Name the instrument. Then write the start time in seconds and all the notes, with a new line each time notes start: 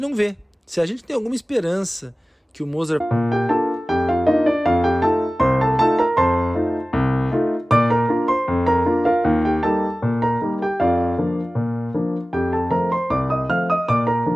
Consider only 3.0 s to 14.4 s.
grand piano
Already playing: F4 F5
3.11 A#2
3.32 G4 G5
3.49 A#3 D4 F4 A4 A5
3.89 F2 G4 G5
4.09 F4 F5
4.27 A#3 D4 D#4 F4 D#5
4.46 D4 D5
4.65 F2 F4 F5
4.84 G4 G5
5.02 A3 D#4 F4 A4 A5
5.40 C2 C5 C6
5.61 A4 A5
5.79 A3 D#4 F4 A4 A5
5.99 A#4 A#5
6.17 F2 C5 A5 C6
6.55 A3 D#4 F4
6.93 C2
7.31 A3 D#4 F4
7.71 A#2 D5 D6
7.90 A#4 A#5
8.09 A#3 D4 F4
8.28 C5 C6
8.48 F2
8.67 A#4 A#5
8.86 A#3 D4 F4
9.05 F4 A#4 F5
9.24 D#2
9.45 G4 G5
9.63 G3 A#3 D#4 A4 A5
10.02 A#2
10.22 A#4 A#5
10.42 G3 A#3 D#4
10.62 G4 G5
10.80 F2 F4 D5 F5
11.18 F3 A#3 D4
11.55 A#2
11.94 F3 A#3 D4
12.33 F2 G4 G5
12.53 A4 A5
12.70 F3 A3 C4 A#4 A#5
12.92 C5 C6
13.10 C2 D5 D6
13.30 D#5 D#6
13.49 F3 A3 C4 F5 F6
13.70 D#5 D#6
13.88 A#2 D5 D6
14.07 A#4 A#5
14.26 F3 A#3 D4